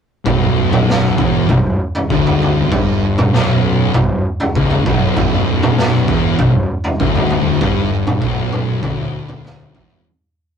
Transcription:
0.25 B0 B1, kick, floor tom
0.73 floor tom, mid tom
0.90 snare
1.18 E1 E2, kick
1.49 B0 B1, kick, floor tom
1.95 floor tom
2.10 D1 D2, kick
2.26 floor tom
2.42 floor tom
2.71 G1 G2, kick, floor tom
3.18 floor tom, mid tom
3.33 B0 B1, snare
3.93 B0 B1, kick, floor tom
4.40 floor tom
4.55 C#1 C#2, kick
4.70 floor tom
4.85 B0 B1, kick, floor tom
5.16 B0 B1, kick, floor tom
5.63 floor tom, mid tom
5.78 snare
6.08 E1 E2, kick
6.39 B0 B1, kick, floor tom
6.84 floor tom
7.00 D1 D2, kick
7.15 floor tom
7.30 floor tom
7.61 G1 G2, kick, floor tom
8.07 floor tom, mid tom
8.21 B0 B1, kick
8.52 mid tom
8.82 D1 D2, kick, floor tom, mid tom
9.29 floor tom, mid tom
9.44 snare, floor tom
9.60 floor tom
9.74 E1 E2, kick, floor tom
9.90 floor tom

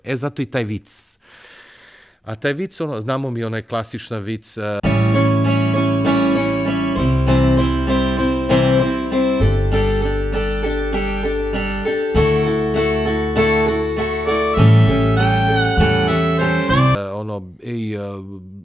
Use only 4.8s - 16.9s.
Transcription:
4.83 A1 A2 E3 G3 C#4 E4 C#5
5.14 G3 C#4 E4 C#5
5.44 G3 C#4 E4 C#5
5.74 G3 C#4 E4 C#5
6.05 A2 E3 G3 C#4 E4 C#5
6.35 G3 C#4 E4 C#5
6.65 G3 C#4 E4 C#5
6.96 C2 G3 C4 E4 C5
7.27 C3 E3 G3 C4 E4 C5
7.57 G3 C4 E4 C5
7.87 G3 C4 E4 C5
8.17 G3 C4 E4 C5
8.49 C3 E3 G3 C4 E4 C5
8.79 G3 C4 E4 C5
9.11 G3 C4 E4 C5
9.40 G1 D4 G4 A4
9.71 G3 D4 G4 A4
10.02 D4 G4 A4
10.32 G3 D4 G4 A4
10.63 D4 G4 A4
10.92 G3 D4 G4 A4
11.23 D4 G4 A4
11.53 G3 D4 G4 A4
11.85 D4 G4 A4
12.14 D2 D3 A3 E4 F#4 A4
12.44 E4 F#4 A4
12.74 A3 E4 F#4 A4
13.05 E4 F#4 A4
13.36 D3 A3 E4 F#4 A4
13.67 E4 F#4 A4
13.96 A3 E4 F#4 A4
14.26 F#4 A4 D5
14.30 E4
14.55 A1 A2 E3 G3 C#4 G4 E5
14.59 A4
14.87 A1 G3 C#4 G4 A4
15.17 G3 C#4 G4 A4 G5
15.48 G3 C#4 G4 A4
15.58 F#5
15.77 E2 A2 E3 G3 C#4 G4 A4 F#5
16.08 G3 C#4 G4 A4 E5
16.39 G3 C#4 G4 A4 C5
16.69 C2 G3 C4 E4 C5 D5

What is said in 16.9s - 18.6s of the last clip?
ono, ej, uh,